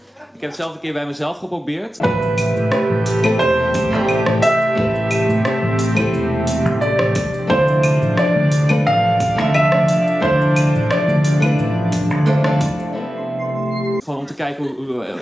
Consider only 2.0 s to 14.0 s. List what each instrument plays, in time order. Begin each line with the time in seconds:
2.02 fingered electric bass A1, analog synth pad C3 A3 G4, nylon-string guitar A3 C4 E4 G4, grand piano B4, kick, shaker
2.07 nylon-string guitar B4
2.22 shaker
2.38 open hi-hat, claves, shaker
2.56 fingered electric bass A2, shaker
2.72 cross-stick, shaker
2.90 fingered electric bass A1
3.06 open hi-hat, shaker
3.23 nylon-string guitar A3 C4 E4 G4 A4, claves, shaker
3.39 fingered electric bass E1, grand piano C5, shaker
3.74 kick, open hi-hat, shaker
3.90 fingered electric bass A1, nylon-string guitar A3 C4 E4 G4, shaker
3.95 nylon-string guitar D5
4.09 claves, shaker
4.26 fingered electric bass A1, cross-stick
4.42 grand piano E5, open hi-hat, shaker
4.61 shaker
4.75 fingered electric bass A1, nylon-string guitar A3 C4 E4 G4, analog synth pad C4, kick, shaker
4.79 nylon-string guitar B4
4.95 shaker
5.11 open hi-hat, claves, shaker
5.29 fingered electric bass A2, shaker
5.45 cross-stick, shaker
5.62 fingered electric bass A1
5.79 open hi-hat, shaker
5.94 nylon-string guitar A3 C4 E4 G4, kick, claves, shaker
5.99 nylon-string guitar A4
6.13 fingered electric bass E1, shaker
6.47 open hi-hat, shaker
6.65 fingered electric bass A1, shaker
6.81 grand piano D5, shaker
6.99 fingered electric bass A1, cross-stick
7.15 analog synth pad F3 D4 D5, kick, open hi-hat, shaker
7.34 shaker
7.47 fingered electric bass D2, nylon-string guitar A3 D4 E4 F4, grand piano C5, kick, shaker
7.52 nylon-string guitar C5
7.68 shaker
7.83 open hi-hat, claves, shaker
8.01 fingered electric bass A1, shaker
8.17 grand piano D5, cross-stick, shaker
8.36 fingered electric bass D2
8.52 open hi-hat, shaker
8.69 nylon-string guitar A3 C4 D4 F4 B4, claves, shaker
8.86 fingered electric bass A1, grand piano F5, shaker
9.20 kick, open hi-hat, shaker
9.36 fingered electric bass D2, nylon-string guitar A3 D4 E4 F4, shaker
9.40 nylon-string guitar E5
9.54 grand piano E5, claves, shaker
9.72 fingered electric bass D2, cross-stick
9.88 open hi-hat, shaker
10.07 shaker
10.20 fingered electric bass D2, nylon-string guitar A3 D4 E4 F4, grand piano C5, kick, shaker
10.25 nylon-string guitar C5
10.41 shaker
10.56 open hi-hat, claves, shaker
10.74 fingered electric bass A1, shaker
10.91 grand piano D5, cross-stick, shaker
11.08 fingered electric bass D2, shaker
11.24 open hi-hat, shaker
11.40 nylon-string guitar A3 D4 E4 F4, claves, shaker
11.45 nylon-string guitar B4
11.58 fingered electric bass A1, shaker
11.92 kick, open hi-hat, shaker
12.11 fingered electric bass D2, shaker
12.26 nylon-string guitar A3 D4 E4 F4 C5, shaker
12.44 fingered electric bass D2, nylon-string guitar A3 D4 E4 F4 D5, cross-stick, shaker
12.61 kick, open hi-hat, shaker
12.79 shaker
12.93 analog synth pad C3 A3 G4, nylon-string guitar A3 C4 E4 G4, synth texture C6
12.97 nylon-string guitar B3
13.13 shaker
13.29 shaker
13.47 shaker
13.64 shaker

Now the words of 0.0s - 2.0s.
ik heb het zelf keer bij mezelf geprobeerd.